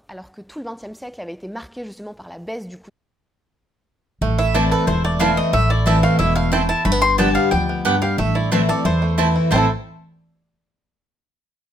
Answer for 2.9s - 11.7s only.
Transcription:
4.21 4.72 A1 medium
4.21 4.84 A2 medium
4.21 5.04 A3 medium
4.39 4.55 E4 medium
4.39 4.54 E5 medium
4.54 4.86 E3 medium
4.54 4.86 A3 medium
4.54 4.64 C4 medium
4.54 4.87 C4 medium
4.54 4.87 E4 medium
4.54 4.64 E4 medium
4.54 4.87 E4 medium
4.54 4.64 C5 medium
4.54 4.71 D5 medium
4.54 4.64 A5 medium
4.71 5.17 A4 medium
4.71 4.87 B4 medium
4.87 5.38 E1 medium
4.87 5.50 E2 medium
4.87 5.20 E4 medium
4.87 5.04 C5 medium
5.04 5.36 A3 medium
5.04 5.20 D5 medium
5.19 5.51 E3 medium
5.19 5.52 A3 medium
5.19 5.30 C4 medium
5.19 5.52 C4 medium
5.19 5.30 E4 medium
5.19 5.52 E4 medium
5.19 5.67 E4 medium
5.19 5.30 C5 medium
5.19 5.37 F5 medium
5.19 5.30 A5 medium
5.37 5.52 A3 medium
5.37 5.53 D#5 medium
5.53 6.04 A1 medium
5.53 6.16 A2 medium
5.53 6.00 A3 medium
5.53 5.70 E5 medium
5.70 5.86 E4 medium
5.70 5.86 D5 medium
5.86 6.18 E3 medium
5.86 6.18 A3 medium
5.86 5.96 C4 medium
5.86 6.18 C4 medium
5.86 6.18 E4 medium
5.86 5.96 E4 medium
5.86 6.18 E4 medium
5.86 5.96 C5 medium
5.86 6.03 E5 medium
5.86 5.96 A5 medium
6.03 6.35 A3 medium
6.03 6.18 F5 medium
6.19 6.70 E1 medium
6.19 6.51 B2 medium
6.19 6.51 E4 medium
6.19 6.35 E5 medium
6.36 6.83 A3 medium
6.36 6.52 F5 medium
6.52 6.84 A2 medium
6.52 6.62 C4 medium
6.52 6.62 E4 medium
6.52 6.68 E4 medium
6.52 6.62 C5 loud
6.52 6.68 G5 medium
6.52 6.62 A5 loud
6.69 6.86 E4 medium
6.69 6.85 A5 loud
6.85 7.36 G1 medium
6.85 7.48 G2 medium
6.85 6.92 A3 medium
6.85 7.01 B5 medium
6.92 7.18 B3 medium
7.02 7.49 G4 medium
7.02 7.18 C6 loud
7.18 7.50 D3 loud
7.18 7.50 G3 loud
7.18 7.28 B3 medium
7.18 7.51 B3 loud
7.18 7.65 D4 medium
7.18 7.28 G4 medium
7.18 7.51 G4 loud
7.18 7.28 D5 medium
7.18 7.28 G5 medium
7.18 7.34 A5 medium
7.35 7.68 B3 medium
7.35 7.51 F5 medium
7.51 8.03 D2 medium
7.51 7.84 F2 medium
7.51 7.99 G4 medium
7.51 7.98 G5 medium
7.69 8.15 B3 medium
7.85 8.17 G2 medium
7.85 7.94 B3 loud
7.85 8.18 D4 medium
7.85 7.94 G4 loud
7.85 7.95 D5 loud
7.85 7.95 G5 loud
8.02 8.19 G4 medium
8.02 8.18 F5 medium
8.18 8.69 A1 medium
8.18 8.82 A2 medium
8.18 8.51 A3 medium
8.18 8.35 E5 medium
8.35 8.82 E4 medium
8.35 8.51 D5 medium
8.52 8.68 E3 medium
8.52 8.68 A3 medium
8.52 8.99 A3 medium
8.52 8.61 C4 medium
8.52 8.68 C4 medium
8.52 8.61 E4 medium
8.52 8.67 E4 medium
8.52 8.69 B4 medium
8.52 8.61 C5 medium
8.52 8.61 A5 medium
8.68 8.85 C4 soft
8.68 8.84 E4 medium
8.68 9.15 A4 medium
8.68 8.85 D5 loud
8.85 9.36 E2 medium
8.85 9.48 E2 medium
8.85 9.17 E4 medium
8.85 9.40 C5 medium
9.02 9.49 A3 medium
9.18 9.50 E3 medium
9.18 9.50 A3 medium
9.18 9.27 C4 medium
9.18 9.50 C4 medium
9.18 9.27 E4 medium
9.18 9.34 E4 medium
9.18 9.50 E4 medium
9.18 9.28 C5 loud
9.18 9.28 A5 loud
9.36 9.52 E4 medium
9.51 9.67 A1 medium
9.51 9.65 A2 medium
9.51 9.65 E3 medium
9.51 9.65 A3 medium
9.51 9.67 A3 medium
9.51 9.65 C4 medium
9.51 9.65 C4 loud
9.51 9.69 C4 medium
9.51 9.65 E4 medium
9.51 9.66 E4 medium
9.51 9.65 C5 medium
9.51 9.68 C5 medium
9.51 9.66 A5 loud
9.56 9.70 E4 medium
9.56 9.71 A4 medium

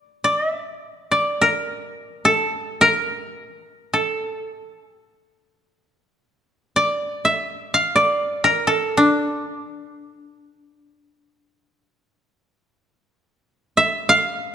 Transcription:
0.00 0.24 D5 medium
0.24 0.49 D5 medium
0.49 1.74 E5 medium
1.11 2.72 D5 medium
1.41 2.31 A#4 medium
2.25 2.87 A4 medium
2.81 3.99 A#4 medium
3.93 4.90 A4 soft
4.90 5.13 G4 soft
5.13 5.84 F4 soft
6.76 7.95 D5 medium
7.25 7.80 E5 medium
7.74 9.18 F5 medium
7.96 9.56 D5 medium
8.44 8.73 A#4 medium
8.67 10.57 A4 medium
8.97 11.86 D4 medium
13.77 14.15 E5 medium
14.09 14.55 F5 medium

